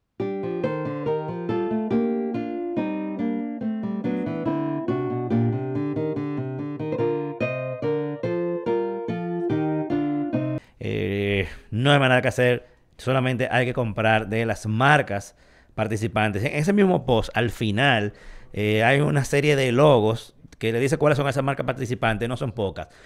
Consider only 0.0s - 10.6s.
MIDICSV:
0, 0, Header, 1, 2, 480
1, 0, Start_track
1, 0, Key_signature, -2, "minor"
1, 0, Tempo, 852273
1, 115, Time_signature, 4, 2, 24, 8
1, 3474, Tempo, 831025
1, 6023, End_track
2, 0, Start_track
2, 0, Title_t, "Nylon-string guitar"
2, 0, Program_c, 0, 24
2, 110, Note_on_c, 0, 67, 67
2, 117, Note_on_c, 0, 55, 52
2, 120, Note_on_c, 0, 62, 47
2, 231, Note_off_c, 0, 55, 0
2, 242, Note_on_c, 0, 53, 55
2, 342, Note_off_c, 0, 62, 0
2, 345, Note_off_c, 0, 67, 0
2, 354, Note_off_c, 0, 53, 0
2, 358, Note_on_c, 0, 72, 88
2, 361, Note_on_c, 0, 51, 65
2, 365, Note_on_c, 0, 69, 65
2, 474, Note_off_c, 0, 51, 0
2, 480, Note_on_c, 0, 50, 62
2, 584, Note_off_c, 0, 69, 0
2, 588, Note_off_c, 0, 72, 0
2, 593, Note_off_c, 0, 50, 0
2, 597, Note_on_c, 0, 70, 68
2, 604, Note_on_c, 0, 51, 64
2, 605, Note_on_c, 0, 67, 51
2, 716, Note_off_c, 0, 51, 0
2, 722, Note_on_c, 0, 53, 60
2, 825, Note_off_c, 0, 67, 0
2, 829, Note_off_c, 0, 70, 0
2, 835, Note_off_c, 0, 53, 0
2, 838, Note_on_c, 0, 69, 83
2, 843, Note_on_c, 0, 55, 57
2, 845, Note_on_c, 0, 65, 58
2, 957, Note_off_c, 0, 55, 0
2, 961, Note_on_c, 0, 57, 61
2, 1067, Note_off_c, 0, 65, 0
2, 1071, Note_off_c, 0, 69, 0
2, 1073, Note_on_c, 0, 67, 82
2, 1076, Note_off_c, 0, 57, 0
2, 1079, Note_on_c, 0, 58, 64
2, 1082, Note_on_c, 0, 62, 59
2, 1306, Note_off_c, 0, 62, 0
2, 1309, Note_off_c, 0, 67, 0
2, 1319, Note_on_c, 0, 65, 79
2, 1323, Note_on_c, 0, 62, 59
2, 1426, Note_off_c, 0, 58, 0
2, 1546, Note_off_c, 0, 62, 0
2, 1551, Note_off_c, 0, 65, 0
2, 1558, Note_on_c, 0, 63, 78
2, 1562, Note_on_c, 0, 55, 59
2, 1565, Note_on_c, 0, 60, 55
2, 1785, Note_off_c, 0, 60, 0
2, 1789, Note_off_c, 0, 63, 0
2, 1795, Note_on_c, 0, 62, 68
2, 1802, Note_on_c, 0, 58, 55
2, 1905, Note_off_c, 0, 55, 0
2, 2023, Note_off_c, 0, 58, 0
2, 2027, Note_off_c, 0, 62, 0
2, 2032, Note_on_c, 0, 60, 58
2, 2040, Note_on_c, 0, 57, 49
2, 2157, Note_on_c, 0, 55, 53
2, 2260, Note_off_c, 0, 57, 0
2, 2263, Note_off_c, 0, 60, 0
2, 2270, Note_off_c, 0, 55, 0
2, 2275, Note_on_c, 0, 62, 72
2, 2279, Note_on_c, 0, 54, 63
2, 2282, Note_on_c, 0, 59, 56
2, 2391, Note_off_c, 0, 54, 0
2, 2401, Note_on_c, 0, 52, 63
2, 2500, Note_off_c, 0, 59, 0
2, 2504, Note_off_c, 0, 62, 0
2, 2509, Note_on_c, 0, 64, 69
2, 2511, Note_off_c, 0, 52, 0
2, 2517, Note_on_c, 0, 50, 63
2, 2520, Note_on_c, 0, 60, 56
2, 2688, Note_off_c, 0, 50, 0
2, 2740, Note_off_c, 0, 60, 0
2, 2741, Note_off_c, 0, 64, 0
2, 2749, Note_on_c, 0, 66, 80
2, 2754, Note_on_c, 0, 48, 57
2, 2757, Note_on_c, 0, 62, 58
2, 2868, Note_off_c, 0, 48, 0
2, 2872, Note_on_c, 0, 47, 53
2, 2979, Note_off_c, 0, 62, 0
2, 2982, Note_off_c, 0, 66, 0
2, 2987, Note_on_c, 0, 67, 83
2, 2988, Note_off_c, 0, 47, 0
2, 2992, Note_on_c, 0, 46, 69
2, 2995, Note_on_c, 0, 62, 63
2, 3108, Note_off_c, 0, 46, 0
2, 3111, Note_on_c, 0, 48, 60
2, 3228, Note_off_c, 0, 48, 0
2, 3239, Note_on_c, 0, 50, 65
2, 3352, Note_off_c, 0, 50, 0
2, 3357, Note_on_c, 0, 51, 59
2, 3468, Note_off_c, 0, 51, 0
2, 3470, Note_on_c, 0, 50, 67
2, 3587, Note_off_c, 0, 50, 0
2, 3592, Note_on_c, 0, 48, 57
2, 3708, Note_off_c, 0, 48, 0
2, 3716, Note_on_c, 0, 50, 54
2, 3830, Note_off_c, 0, 50, 0
2, 3835, Note_on_c, 0, 51, 55
2, 3890, Note_off_c, 0, 67, 0
2, 3893, Note_off_c, 0, 62, 0
2, 3909, Note_on_c, 0, 72, 62
2, 3942, Note_off_c, 0, 72, 0
2, 3945, Note_on_c, 0, 70, 66
2, 3947, Note_off_c, 0, 51, 0
2, 3949, Note_on_c, 0, 50, 59
2, 3951, Note_on_c, 0, 65, 54
2, 4126, Note_off_c, 0, 50, 0
2, 4178, Note_off_c, 0, 65, 0
2, 4183, Note_off_c, 0, 70, 0
2, 4188, Note_on_c, 0, 75, 90
2, 4193, Note_on_c, 0, 48, 62
2, 4196, Note_on_c, 0, 72, 64
2, 4368, Note_off_c, 0, 48, 0
2, 4420, Note_off_c, 0, 72, 0
2, 4423, Note_off_c, 0, 75, 0
2, 4429, Note_on_c, 0, 74, 70
2, 4433, Note_on_c, 0, 50, 65
2, 4436, Note_on_c, 0, 70, 54
2, 4607, Note_off_c, 0, 50, 0
2, 4658, Note_off_c, 0, 70, 0
2, 4663, Note_off_c, 0, 74, 0
2, 4666, Note_on_c, 0, 72, 86
2, 4671, Note_on_c, 0, 53, 65
2, 4675, Note_on_c, 0, 69, 63
2, 4847, Note_off_c, 0, 53, 0
2, 4899, Note_off_c, 0, 69, 0
2, 4902, Note_off_c, 0, 72, 0
2, 4914, Note_on_c, 0, 70, 88
2, 4917, Note_on_c, 0, 55, 65
2, 4921, Note_on_c, 0, 65, 58
2, 5090, Note_off_c, 0, 55, 0
2, 5142, Note_off_c, 0, 65, 0
2, 5146, Note_off_c, 0, 70, 0
2, 5157, Note_on_c, 0, 69, 85
2, 5162, Note_on_c, 0, 53, 69
2, 5164, Note_on_c, 0, 65, 71
2, 5331, Note_off_c, 0, 53, 0
2, 5382, Note_off_c, 0, 65, 0
2, 5385, Note_off_c, 0, 69, 0
2, 5396, Note_on_c, 0, 67, 77
2, 5401, Note_on_c, 0, 51, 71
2, 5404, Note_on_c, 0, 63, 62
2, 5571, Note_off_c, 0, 51, 0
2, 5621, Note_off_c, 0, 63, 0
2, 5624, Note_off_c, 0, 67, 0
2, 5628, Note_on_c, 0, 65, 82
2, 5636, Note_on_c, 0, 50, 55
2, 5640, Note_on_c, 0, 62, 61
2, 5809, Note_off_c, 0, 50, 0
2, 5861, Note_off_c, 0, 62, 0
2, 5863, Note_off_c, 0, 65, 0
2, 5876, Note_on_c, 0, 63, 66
2, 5881, Note_on_c, 0, 48, 64
2, 5883, Note_on_c, 0, 60, 54
2, 6023, Note_off_c, 0, 48, 0
2, 6023, Note_off_c, 0, 60, 0
2, 6023, Note_off_c, 0, 63, 0
2, 6023, End_track
0, 0, End_of_file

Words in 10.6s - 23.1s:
Eh, no hay nada que hacer. Solamente hay que comprar de las marcas participantes. En ese mismo post, al final, eh, hay una serie de logos que le dice cuáles son esas marcas participantes. No son pocas,